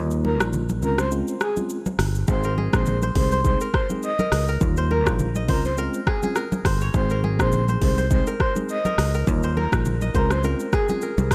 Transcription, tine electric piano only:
Already playing: G3 A#3 D#4 F4
0.40 G3 A#3 D#4 F4
0.82 G#3 C4 C#4 F4
1.11 G#3 C4 C#4 F4
1.56 G#3 C4 C#4 F4
2.28 G#3 C4 D#4 G#4
2.73 G#3 C4 D#4 G#4
3.15 G#3 C4 D#4 G#4
3.44 G#3 C4 D#4 G#4
3.89 G#3 C4 D#4 G#4
4.61 G3 A#3 D#4 F4
5.06 G3 A#3 D#4 F4
5.48 G#3 C4 C#4 F4
5.77 G#3 C4 C#4 F4
6.22 G#3 C4 C#4 F4
6.94 G#3 C4 D#4 G#4
7.39 G#3 C4 D#4 G#4
7.81 G#3 C4 D#4 G#4
8.10 G#3 C4 D#4 G#4
8.55 G#3 C4 D#4 G#4
9.27 G3 A#3 D#4 F4
9.72 G3 A#3 D#4 F4
10.14 G#3 C4 C#4 F4
10.43 G#3 C4 C#4 F4
10.89 G#3 C4 C#4 F4

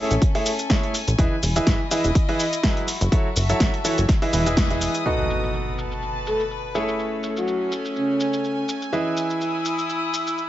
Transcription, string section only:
Already playing: C#4 A4 G#5
1.19 E4
1.65 D#5
2.88 F#4
3.34 E5
3.43 A5
4.09 E4
4.42 D#6
4.53 G#5
5.28 B4
5.82 A5
6.75 C#4
7.15 A3
7.57 G#5
8.93 E4
9.41 D#6

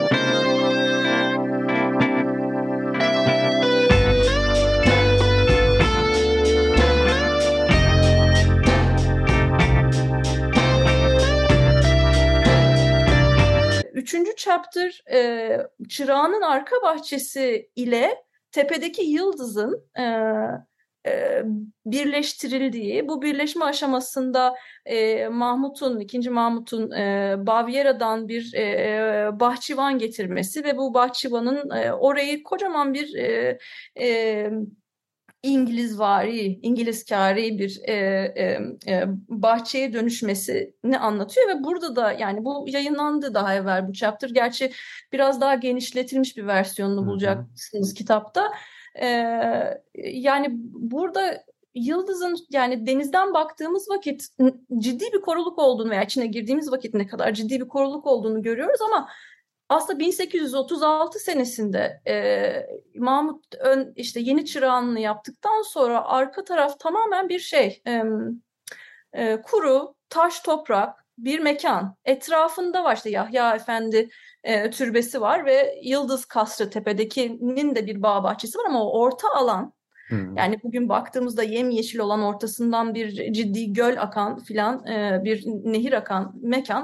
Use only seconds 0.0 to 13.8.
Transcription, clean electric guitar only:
0.11 C3 A#3 D4 E4
1.05 A#3 D4 E4
1.69 A#3 D4 E4
2.00 C3 A#3 D4 E4
2.94 A#3 D4 E4
3.26 C3 A#3 D4 E4
3.90 G3 B3 F4 A4
4.83 B3 F4 A4
5.48 B3 F4 A4
5.79 G3 B3 F4 A4
6.74 B3 F4 A4
7.05 G3 B3 F4 A4
7.69 F3 A3 D#4 G4
8.63 A3 D#4 G4
9.27 A3 D#4 G4
9.59 F3 A3 D#4 G4
10.53 A3 D#4 G4
10.86 F3 A3 D#4 G4
11.49 C3 E3 A#3 D4
12.42 E3 A#3 D4
13.07 E3 A#3 D4
13.38 C3 E3 A#3 D4

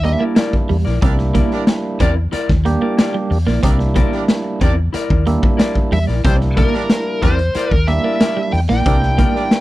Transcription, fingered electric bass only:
Already playing: D#2
0.70 E2
0.87 A#1
1.02 C2
2.00 E2
2.33 muted fingered electric bass stroke
2.49 D#2
3.31 E2
3.47 A#1
3.63 C2
4.61 E2
4.94 muted fingered electric bass stroke
5.10 D#2
5.92 E2
6.08 A#1
6.25 C2
7.22 E2
7.55 muted fingered electric bass stroke
7.71 D#2
8.53 E2
8.69 A#1
8.86 C2

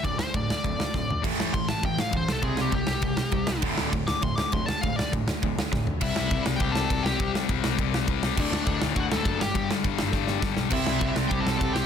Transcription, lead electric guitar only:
0.04 D5
0.19 C5
0.36 D5
1.54 C6
1.68 A5
1.85 G5
2.00 F5
2.17 C5
2.32 A4
2.44 G#4
2.61 G4
2.75 G4
4.07 D6
4.23 C6
4.35 D6
4.53 C6
4.66 A5
4.81 F5
4.96 D5
6.02 E4 E5
6.56 G5
6.61 G4
6.72 A5
6.76 A4
7.03 G4 G5
8.39 D4 D5
8.97 F#4 F#5
9.13 A4 A5
9.40 G4 G5
10.73 E4 E5
11.28 G4 G5
11.40 A5
11.45 A4
11.73 G4 G5

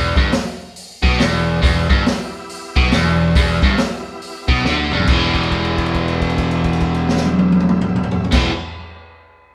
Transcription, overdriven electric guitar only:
Already playing: E2
0.17 G2
1.02 B2
1.19 E2
1.62 E2
1.90 G2
2.76 B2
2.93 E2
3.36 E2
3.63 G2
4.48 B2
4.65 D3
4.93 E2
5.08 E2 B2 E3
8.31 E2 B2
8.36 E3

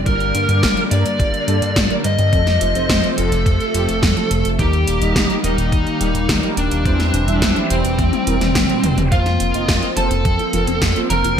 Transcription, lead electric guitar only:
0.06 A#4
0.91 D5
2.05 D#5
3.18 A4
4.59 G4
5.44 D#4
6.57 D4
7.70 C4
9.12 F4
9.97 A4
11.10 A#4

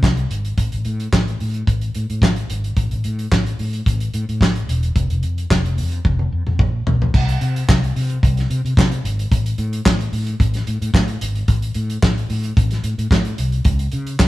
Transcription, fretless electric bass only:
0.03 C2
0.31 G#1
0.58 A1
0.73 A1
0.85 A2
1.13 A1
1.41 A2
1.68 A1
1.96 A2
2.10 A2
2.22 A1
2.50 G#1
2.77 A1
2.91 A1
3.05 A2
3.32 A1
3.59 A2
3.86 A1
4.14 A2
4.29 A2
4.41 A1
4.69 E1
4.96 F1
5.10 F1
5.23 F2
5.51 F1
5.77 F2
6.05 F1
6.32 F2
6.47 F2
6.59 A#1
6.87 B1
7.14 C2
7.41 C3
7.69 C2
7.96 C3
8.23 C2
8.50 C3
8.65 C3
8.77 C3
9.04 G#1
9.31 A1
9.58 A2
9.86 A1
10.12 A2
10.40 A1
10.68 A2
10.81 A2
10.94 A2
11.21 G#1
11.48 A1
11.75 A2
12.03 A1
12.30 A2
12.57 A1
12.84 A2
12.98 A2
13.11 A2
13.38 C2
13.65 C#2
13.93 C#3
14.20 C#2

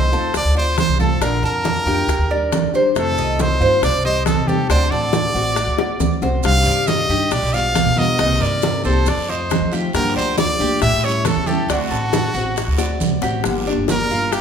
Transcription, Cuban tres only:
Already playing: D#5
0.13 A4
0.57 D5
1.00 A4
1.22 D4
1.44 A5
1.87 G4
2.31 D5
2.75 C5
3.18 D#5
3.62 C5
4.05 D#5
4.49 A4
4.71 D4
4.92 A4
5.36 F#4
5.79 D5
6.22 C5
6.66 D5
7.10 G4
7.54 D5
7.97 A#4
8.19 D#4
8.41 A#4
8.85 A4
9.30 D#5
9.73 G4
10.16 D5
10.60 G4
11.04 C#5
11.47 A4
11.70 D4
11.91 A4
12.35 F#4
12.78 D5
13.23 G4
13.67 D4
14.11 F4

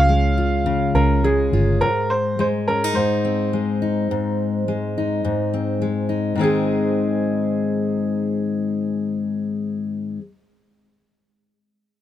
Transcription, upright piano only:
Already playing: F5
0.95 A#4
1.24 G#4
1.81 A#4
2.10 C5
2.40 C5
2.68 A#4
2.95 C5
6.41 G#4

